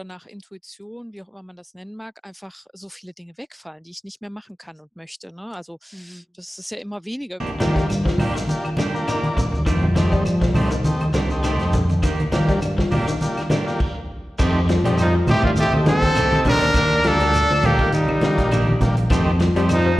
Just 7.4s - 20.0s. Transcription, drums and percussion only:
7.46 closed hi-hat soft
7.60 snare medium
7.60 closed hi-hat medium
7.60 high conga medium
7.60 shekere medium
7.76 kick medium
7.76 snare soft
7.76 closed hi-hat soft
7.76 shekere soft
7.89 closed hi-hat medium
7.89 claves medium
7.89 shekere medium
8.05 kick medium
8.05 snare medium
8.05 high conga medium
8.18 open hi-hat medium
8.18 high conga medium
8.18 low conga medium
8.18 claves medium
8.18 shekere soft
8.37 snare soft
8.37 shekere medium
8.47 closed hi-hat medium
8.47 high conga medium
8.47 shekere medium
8.65 closed hi-hat soft
8.65 claves medium
8.77 snare medium
8.77 closed hi-hat soft
8.77 high conga loud
8.77 shekere medium
8.95 shekere soft
9.07 closed hi-hat medium
9.07 claves medium
9.07 shekere medium
9.23 closed hi-hat soft
9.23 high conga medium
9.37 kick medium
9.37 closed hi-hat soft
9.37 low conga medium
9.37 shekere medium
9.54 high conga medium
9.54 shekere soft
9.66 kick medium
9.66 closed hi-hat medium
9.66 claves medium
9.66 shekere medium
9.82 high conga medium
9.82 low conga medium
9.96 snare medium
9.96 closed hi-hat soft
9.96 high conga medium
9.96 shekere medium
10.12 kick medium
10.12 shekere soft
10.25 closed hi-hat medium
10.25 claves medium
10.25 shekere medium
10.41 kick medium
10.41 snare medium
10.41 closed hi-hat soft
10.54 open hi-hat medium
10.54 high conga medium
10.54 low conga medium
10.54 claves medium
10.54 shekere soft
10.71 closed hi-hat soft
10.71 shekere medium
10.84 closed hi-hat medium
10.84 high conga medium
10.84 shekere medium
11.00 closed hi-hat soft
11.00 claves medium
11.14 snare medium
11.14 closed hi-hat soft
11.14 high conga medium
11.14 shekere medium
11.30 shekere soft
11.43 snare soft
11.43 closed hi-hat medium
11.43 claves medium
11.43 shekere medium
11.59 snare soft
11.59 closed hi-hat soft
11.73 kick medium
11.73 closed hi-hat medium
11.73 low conga medium
11.73 shekere medium
11.89 closed hi-hat soft
11.89 high conga medium
11.89 shekere soft
12.03 kick medium
12.03 closed hi-hat medium
12.03 claves medium
12.03 shekere medium
12.19 closed hi-hat soft
12.19 high conga medium
12.32 snare medium
12.32 closed hi-hat medium
12.32 high conga medium
12.32 shekere medium
12.49 kick medium
12.49 snare soft
12.49 closed hi-hat soft
12.49 shekere soft
12.62 closed hi-hat medium
12.62 claves medium
12.62 shekere medium
12.78 kick medium
12.78 snare medium
12.78 high conga medium
12.91 open hi-hat medium
12.91 high conga medium
12.91 low conga medium
12.91 claves medium
12.91 shekere soft
13.08 shekere medium
13.21 snare soft
13.21 closed hi-hat medium
13.21 high conga medium
13.21 shekere medium
13.37 snare soft
13.37 closed hi-hat soft
13.37 claves medium
13.50 snare medium
13.50 closed hi-hat medium
13.50 high conga loud
13.50 shekere medium
13.67 snare soft
13.67 shekere soft
13.80 kick medium
13.80 crash medium
14.39 kick medium
14.39 crash medium
14.39 claves medium
14.39 shekere medium
14.69 snare medium
14.69 closed hi-hat soft
14.69 shekere soft
14.84 snare soft
14.84 closed hi-hat medium
14.84 low conga medium
14.98 snare soft
14.98 closed hi-hat medium
14.98 claves medium
14.98 shekere medium
15.27 closed hi-hat soft
15.27 high conga medium
15.27 low conga medium
15.27 claves medium
15.27 shekere soft
15.43 kick medium
15.57 closed hi-hat medium
15.57 high conga medium
15.57 shekere medium
15.73 high conga medium
15.73 claves medium
15.86 snare medium
15.86 closed hi-hat soft
15.86 high conga loud
15.86 shekere soft
16.02 kick medium
16.02 closed hi-hat soft
16.15 closed hi-hat medium
16.15 claves medium
16.15 shekere medium
16.32 snare soft
16.32 high conga medium
16.45 kick medium
16.45 closed hi-hat medium
16.45 low conga medium
16.45 shekere soft
16.61 closed hi-hat soft
16.74 kick medium
16.74 closed hi-hat medium
16.74 claves medium
16.74 shekere loud
17.04 snare medium
17.04 closed hi-hat medium
17.04 shekere soft
17.20 closed hi-hat medium
17.33 closed hi-hat medium
17.33 claves medium
17.33 shekere medium
17.63 closed hi-hat medium
17.63 high conga medium
17.63 low conga medium
17.63 claves medium
17.63 shekere soft
17.79 kick medium
17.92 closed hi-hat medium
17.92 shekere medium
18.08 high conga medium
18.08 claves medium
18.21 snare medium
18.21 closed hi-hat medium
18.21 high conga medium
18.21 shekere soft
18.38 kick medium
18.38 snare soft
18.38 closed hi-hat medium
18.51 closed hi-hat medium
18.51 claves medium
18.51 shekere medium
18.67 high conga medium
18.81 kick medium
18.81 snare soft
18.81 closed hi-hat medium
18.81 low conga medium
18.81 shekere soft
18.97 closed hi-hat soft
19.10 kick medium
19.10 closed hi-hat medium
19.10 claves medium
19.10 shekere medium
19.40 snare medium
19.40 closed hi-hat medium
19.40 shekere soft
19.56 snare soft
19.56 closed hi-hat soft
19.69 closed hi-hat medium
19.69 claves medium
19.69 shekere medium

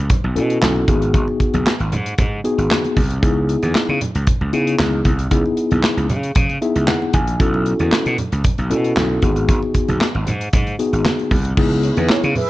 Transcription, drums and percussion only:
0.10 kick loud
0.10 closed hi-hat medium
0.10 low conga medium
0.36 closed hi-hat medium
0.50 closed hi-hat soft
0.62 snare loud
0.62 clap medium
0.62 muted conga soft
0.62 high conga medium
0.76 muted conga soft
0.88 kick loud
0.88 closed hi-hat medium
0.88 high conga medium
1.02 closed hi-hat medium
1.14 kick loud
1.14 closed hi-hat medium
1.14 muted conga soft
1.28 muted conga soft
1.40 kick medium
1.40 closed hi-hat medium
1.54 closed hi-hat soft
1.54 high conga medium
1.67 snare medium
1.67 clap medium
1.67 muted conga soft
1.80 closed hi-hat soft
1.92 closed hi-hat medium
1.92 low conga medium
2.06 closed hi-hat medium
2.18 kick loud
2.18 closed hi-hat medium
2.18 muted conga soft
2.18 low conga medium
2.45 closed hi-hat medium
2.59 closed hi-hat soft
2.70 snare loud
2.70 clap medium
2.70 muted conga soft
2.70 high conga medium
2.84 closed hi-hat soft
2.84 muted conga soft
2.97 kick loud
2.97 open hi-hat medium
2.97 high conga medium
3.11 closed hi-hat medium
3.23 kick loud
3.23 closed hi-hat medium
3.23 muted conga soft
3.49 closed hi-hat medium
3.62 closed hi-hat soft
3.62 high conga medium
3.75 snare medium
3.75 clap medium
3.75 muted conga soft
3.89 muted conga soft
4.01 closed hi-hat medium
4.01 low conga medium
4.15 closed hi-hat medium
4.27 kick loud
4.27 closed hi-hat medium
4.27 low conga medium
4.41 muted conga soft
4.53 closed hi-hat medium
4.67 closed hi-hat medium
4.79 snare loud
4.79 clap medium
4.79 high conga medium
4.93 muted conga soft
5.05 kick medium
5.05 closed hi-hat medium
5.05 high conga medium
5.19 closed hi-hat medium
5.31 kick loud
5.31 closed hi-hat medium
5.31 muted conga soft
5.46 muted conga soft
5.57 closed hi-hat medium
5.71 closed hi-hat soft
5.71 high conga medium
5.83 snare loud
5.83 clap medium
5.83 muted conga soft
5.98 closed hi-hat soft
5.98 muted conga soft
6.09 closed hi-hat medium
6.09 low conga medium
6.23 closed hi-hat soft
6.35 kick loud
6.35 closed hi-hat medium
6.35 low conga medium
6.49 closed hi-hat soft
6.49 muted conga soft
6.62 closed hi-hat medium
6.76 closed hi-hat soft
6.88 snare loud
6.88 clap medium
6.88 muted conga soft
6.88 high conga medium
7.02 muted conga soft
7.13 kick loud
7.13 closed hi-hat medium
7.13 high conga medium
7.27 closed hi-hat medium
7.40 kick loud
7.40 closed hi-hat medium
7.54 muted conga soft
7.66 closed hi-hat medium
7.79 closed hi-hat soft
7.79 high conga medium
7.92 snare medium
7.92 clap medium
8.06 closed hi-hat soft
8.18 closed hi-hat medium
8.18 low conga medium
8.32 closed hi-hat medium
8.44 kick loud
8.44 closed hi-hat medium
8.44 low conga medium
8.58 closed hi-hat soft
8.58 muted conga soft
8.71 closed hi-hat medium
8.84 closed hi-hat soft
8.97 snare loud
8.97 clap medium
8.97 high conga medium
9.22 kick medium
9.22 closed hi-hat medium
9.22 high conga medium
9.36 closed hi-hat medium
9.48 kick loud
9.48 closed hi-hat medium
9.48 muted conga soft
9.63 muted conga soft
9.74 kick medium
9.74 closed hi-hat medium
9.88 closed hi-hat soft
9.88 high conga medium
10.01 snare medium
10.01 clap medium
10.01 muted conga soft
10.15 muted conga soft
10.27 closed hi-hat medium
10.27 low conga medium
10.41 closed hi-hat medium
10.53 kick loud
10.53 closed hi-hat medium
10.53 muted conga soft
10.53 low conga medium
10.67 closed hi-hat soft
10.67 muted conga soft
10.79 closed hi-hat medium
10.93 closed hi-hat medium
11.04 snare loud
11.04 clap medium
11.04 muted conga soft
11.04 high conga medium
11.19 closed hi-hat soft
11.31 kick medium
11.31 open hi-hat medium
11.31 high conga medium
11.45 closed hi-hat medium
11.57 kick loud
11.57 crash loud
11.57 muted conga soft
11.71 closed hi-hat soft
11.71 muted conga soft
11.83 closed hi-hat medium
11.97 closed hi-hat soft
11.97 high conga medium
12.09 snare loud
12.09 clap medium
12.09 muted conga soft
12.23 closed hi-hat soft
12.23 muted conga soft
12.35 open hi-hat medium
12.35 low conga medium

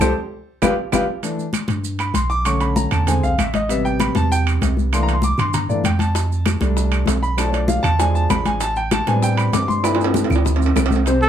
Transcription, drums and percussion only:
0.00 low bongo loud
0.00 high conga medium
0.00 high timbale loud
0.00 claves loud
0.00 maracas loud
0.62 low bongo loud
0.62 high conga loud
0.62 high timbale loud
0.62 claves loud
0.62 maracas medium
0.92 low bongo loud
0.92 high conga loud
0.92 high timbale loud
0.92 claves loud
0.92 maracas medium
1.23 high conga soft
1.23 high timbale medium
1.23 maracas medium
1.38 high conga soft
1.38 maracas soft
1.53 high conga medium
1.53 high timbale medium
1.53 claves medium
1.53 maracas medium
1.68 high conga medium
1.68 high timbale medium
1.68 maracas soft
1.83 high conga soft
1.83 maracas medium
1.99 high conga soft
1.99 high timbale medium
1.99 claves medium
1.99 maracas soft
2.14 high conga medium
2.14 high timbale medium
2.14 maracas medium
2.31 maracas soft
2.45 high conga soft
2.45 high timbale medium
2.45 claves medium
2.45 maracas medium
2.60 high conga soft
2.60 high timbale medium
2.60 maracas soft
2.76 high conga loud
2.76 maracas medium
2.91 high conga soft
2.91 low conga medium
2.91 high timbale medium
2.91 claves medium
2.91 maracas soft
3.07 high conga soft
3.07 low conga medium
3.07 high timbale medium
3.07 maracas medium
3.23 high conga soft
3.23 maracas soft
3.38 high conga medium
3.38 high timbale loud
3.38 claves medium
3.38 maracas medium
3.54 high conga medium
3.54 high timbale medium
3.54 maracas soft
3.69 high conga soft
3.69 high timbale medium
3.69 maracas medium
3.85 high conga soft
3.85 maracas soft
4.00 high conga loud
4.00 high timbale medium
4.00 claves medium
4.00 maracas medium
4.15 high conga loud
4.15 high timbale medium
4.15 maracas soft
4.31 high conga soft
4.31 maracas medium
4.46 high conga soft
4.46 high timbale medium
4.46 claves medium
4.46 maracas soft
4.61 high conga medium
4.61 high timbale medium
4.61 low timbale medium
4.61 maracas medium
4.77 high conga medium
4.77 maracas soft
4.92 high conga soft
4.92 high timbale medium
4.92 claves medium
4.92 maracas medium
5.07 high conga soft
5.07 high timbale medium
5.07 maracas soft
5.22 high conga loud
5.22 maracas medium
5.38 high conga soft
5.38 low conga medium
5.38 high timbale medium
5.38 claves medium
5.38 maracas soft
5.54 high conga soft
5.54 low conga medium
5.54 high timbale medium
5.54 maracas medium
5.68 high conga soft
5.68 maracas soft
5.84 high conga medium
5.84 high timbale loud
5.84 claves medium
5.84 maracas medium
5.99 high conga medium
5.99 high timbale medium
5.99 maracas soft
6.15 high bongo medium
6.15 high conga soft
6.15 high timbale medium
6.15 maracas medium
6.30 high conga soft
6.30 maracas soft
6.46 high bongo medium
6.46 high conga loud
6.46 high timbale medium
6.46 claves medium
6.46 maracas medium
6.61 high conga loud
6.61 high timbale medium
6.61 maracas soft
6.76 high bongo medium
6.76 high conga soft
6.76 maracas medium
6.92 high conga soft
6.92 high timbale medium
6.92 claves medium
6.92 maracas soft
7.06 high bongo medium
7.06 low bongo medium
7.06 high conga medium
7.06 high timbale medium
7.06 low timbale medium
7.06 maracas medium
7.23 maracas soft
7.38 high bongo medium
7.38 high conga soft
7.38 high timbale medium
7.38 claves medium
7.38 maracas medium
7.52 high bongo soft
7.52 high conga soft
7.52 high timbale medium
7.52 maracas soft
7.68 high bongo medium
7.68 high conga loud
7.68 maracas medium
7.83 high bongo soft
7.83 high conga soft
7.83 low conga medium
7.83 high timbale medium
7.83 claves medium
7.83 maracas soft
7.99 high bongo medium
7.99 high conga soft
7.99 high timbale medium
7.99 maracas medium
8.14 high conga soft
8.14 maracas soft
8.30 high bongo medium
8.30 low bongo medium
8.30 high conga medium
8.30 high timbale medium
8.30 claves medium
8.30 maracas medium
8.45 high bongo soft
8.45 high conga medium
8.45 high timbale medium
8.45 maracas soft
8.61 high bongo medium
8.61 high conga soft
8.61 high timbale medium
8.61 maracas medium
8.76 high conga soft
8.76 maracas soft
8.91 high bongo medium
8.91 high conga loud
8.91 high timbale loud
8.91 claves medium
8.91 maracas medium
9.07 high conga loud
9.07 high timbale medium
9.07 maracas soft
9.22 high bongo medium
9.22 high conga soft
9.22 maracas medium
9.37 high conga soft
9.37 high timbale medium
9.37 claves medium
9.37 maracas soft
9.53 high bongo medium
9.53 low bongo medium
9.53 high conga medium
9.53 high timbale medium
9.53 low timbale medium
9.53 maracas medium
9.69 high conga medium
9.69 maracas soft
9.84 high bongo medium
9.84 high conga soft
9.84 high timbale medium
9.84 claves medium
9.84 maracas medium
9.95 high timbale medium
10.00 high bongo soft
10.00 high conga soft
10.00 maracas soft
10.04 low timbale loud
10.14 high bongo medium
10.14 high conga loud
10.14 high timbale medium
10.14 maracas medium
10.24 low timbale loud
10.30 high bongo soft
10.30 high conga soft
10.30 low conga medium
10.30 claves medium
10.30 maracas soft
10.36 high timbale medium
10.45 high bongo medium
10.45 high conga soft
10.45 low conga medium
10.45 maracas medium
10.56 high conga soft
10.56 low timbale medium
10.62 maracas soft
10.66 low timbale medium
10.76 high bongo medium
10.76 low bongo medium
10.76 high conga medium
10.76 low timbale loud
10.76 claves medium
10.76 maracas medium
10.86 low timbale loud
10.90 high bongo soft
10.90 high conga medium
10.90 maracas soft
10.96 low timbale medium
11.06 high bongo medium
11.06 high conga soft
11.06 high timbale medium
11.06 maracas medium
11.22 high conga soft
11.22 maracas soft

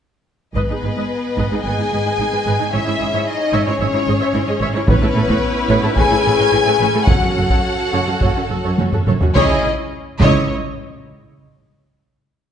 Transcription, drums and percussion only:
0.56 taiko medium
1.38 taiko soft
4.88 taiko medium
5.28 taiko medium
5.97 taiko medium
7.07 taiko medium
7.50 taiko medium
8.21 taiko medium
8.78 taiko high medium
8.92 taiko low-mid medium
9.07 taiko low-mid medium
9.21 taiko low medium
9.35 taiko loud
10.20 taiko medium

